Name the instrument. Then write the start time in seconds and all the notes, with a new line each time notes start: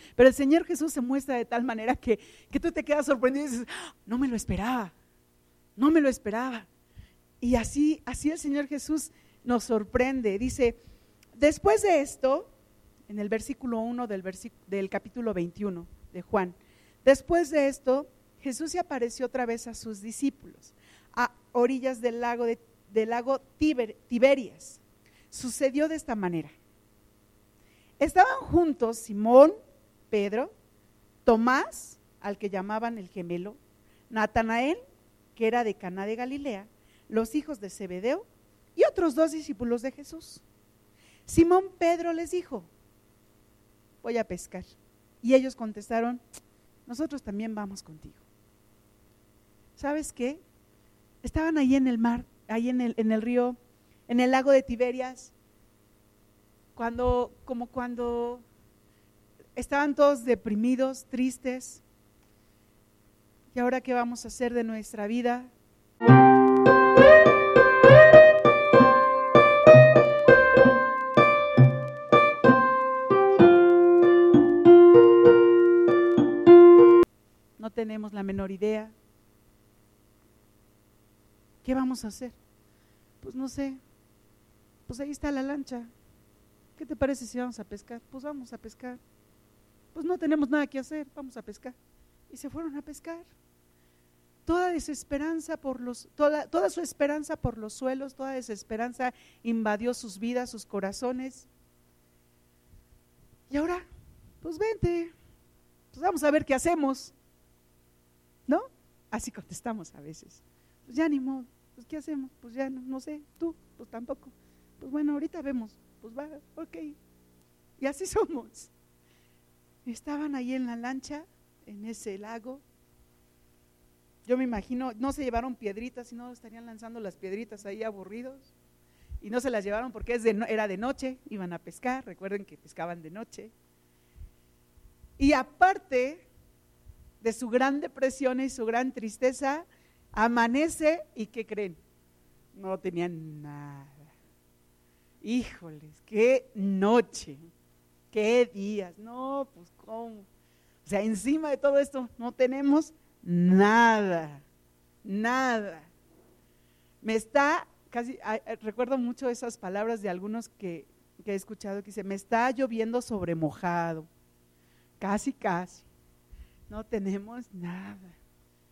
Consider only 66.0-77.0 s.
steel-string acoustic guitar
Already playing: A#4
66.07 C3 C4 G4
66.66 C5
66.97 C4 D#5
67.26 D5
67.56 C5
67.83 D#5
67.89 C3
68.13 D#5
68.45 D5
68.73 C5
68.80 C4
69.35 D5
69.67 D#5
69.73 C3
69.96 D5
70.28 C5
70.57 C5
70.65 C4
71.17 D5
71.57 C3
72.12 D5
72.44 C5
72.48 C4
73.10 G4
73.39 G2 F4
74.02 D5
74.34 D4
74.65 F4
74.94 A#4
75.25 G2 A#4
75.88 D5
76.17 D4
76.46 F4
76.78 A#4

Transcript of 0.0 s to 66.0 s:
pero el Señor Jesús se muestra de tal manera que, que tú te quedas sorprendido y dices, no me lo esperaba, no me lo esperaba. Y así, así el Señor Jesús nos sorprende. Dice, después de esto, en el versículo 1 del, capítulo 21 de Juan, después de esto, Jesús se apareció otra vez a sus discípulos a orillas del lago de del lago Tiberias. Sucedió de esta manera. Estaban juntos Simón, Pedro, Tomás, al que llamaban el gemelo, Natanael, que era de Caná de Galilea, los hijos de Zebedeo y otros dos discípulos de Jesús. Simón Pedro les dijo, voy a pescar. Y ellos contestaron, nosotros también vamos contigo. ¿Sabes qué? Estaban ahí en el mar ahí en el, en el río, en el lago de Tiberias, cuando, como cuando estaban todos deprimidos, tristes, y ahora qué vamos a hacer de nuestra vida,